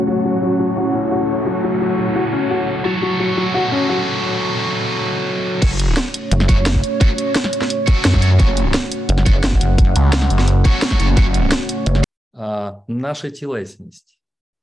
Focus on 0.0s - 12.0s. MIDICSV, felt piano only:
0, 0, Header, 1, 2, 480
1, 0, Start_track
1, 0, Key_signature, 3, "minor"
1, 0, Tempo, 346821
1, 100, Time_signature, 4, 2, 24, 8
1, 16666, End_track
2, 0, Start_track
2, 0, Title_t, "Felt piano"
2, 0, Program_c, 0, 0
2, 99, Note_on_c, 0, 54, 76
2, 189, Note_off_c, 0, 54, 0
2, 339, Note_on_c, 0, 54, 75
2, 488, Note_off_c, 0, 54, 0
2, 579, Note_on_c, 0, 54, 70
2, 728, Note_off_c, 0, 54, 0
2, 818, Note_on_c, 0, 54, 75
2, 908, Note_off_c, 0, 54, 0
2, 1059, Note_on_c, 0, 66, 83
2, 1149, Note_off_c, 0, 66, 0
2, 1300, Note_on_c, 0, 61, 72
2, 1448, Note_off_c, 0, 61, 0
2, 1540, Note_on_c, 0, 66, 74
2, 1629, Note_off_c, 0, 66, 0
2, 2019, Note_on_c, 0, 54, 76
2, 2109, Note_off_c, 0, 54, 0
2, 2260, Note_on_c, 0, 54, 76
2, 2408, Note_off_c, 0, 54, 0
2, 2500, Note_on_c, 0, 54, 71
2, 2648, Note_off_c, 0, 54, 0
2, 2738, Note_on_c, 0, 54, 75
2, 2828, Note_off_c, 0, 54, 0
2, 2978, Note_on_c, 0, 66, 81
2, 3068, Note_off_c, 0, 66, 0
2, 3219, Note_on_c, 0, 61, 71
2, 3368, Note_off_c, 0, 61, 0
2, 3458, Note_on_c, 0, 66, 75
2, 3548, Note_off_c, 0, 66, 0
2, 3938, Note_on_c, 0, 54, 78
2, 4028, Note_off_c, 0, 54, 0
2, 4179, Note_on_c, 0, 54, 74
2, 4328, Note_off_c, 0, 54, 0
2, 4419, Note_on_c, 0, 54, 73
2, 4568, Note_off_c, 0, 54, 0
2, 4659, Note_on_c, 0, 54, 74
2, 4749, Note_off_c, 0, 54, 0
2, 4899, Note_on_c, 0, 66, 83
2, 4988, Note_off_c, 0, 66, 0
2, 5139, Note_on_c, 0, 61, 72
2, 5288, Note_off_c, 0, 61, 0
2, 5380, Note_on_c, 0, 66, 73
2, 5469, Note_off_c, 0, 66, 0
2, 16666, End_track
0, 0, End_of_file